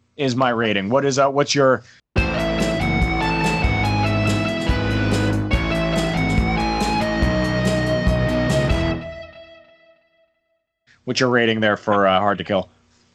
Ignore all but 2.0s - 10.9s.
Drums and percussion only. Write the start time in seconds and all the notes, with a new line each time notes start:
2.18 kick, closed hi-hat
2.39 closed hi-hat
2.60 snare, closed hi-hat
2.81 closed hi-hat
3.01 kick, closed hi-hat
3.22 closed hi-hat
3.44 snare, closed hi-hat
3.64 kick, closed hi-hat
3.85 closed hi-hat
4.06 closed hi-hat
4.27 snare, closed hi-hat
4.48 closed hi-hat
4.60 snare
4.69 kick, closed hi-hat
4.90 closed hi-hat
5.11 snare, closed hi-hat
5.32 closed hi-hat
5.53 kick, closed hi-hat
5.75 closed hi-hat
5.95 snare, closed hi-hat
6.17 closed hi-hat
6.28 snare
6.38 kick, closed hi-hat
6.59 closed hi-hat
6.80 snare, closed hi-hat
7.01 closed hi-hat
7.22 kick, closed hi-hat
7.44 closed hi-hat
7.65 snare, closed hi-hat
7.86 closed hi-hat
8.07 kick, closed hi-hat
8.28 closed hi-hat
8.49 snare, closed hi-hat
8.70 kick, crash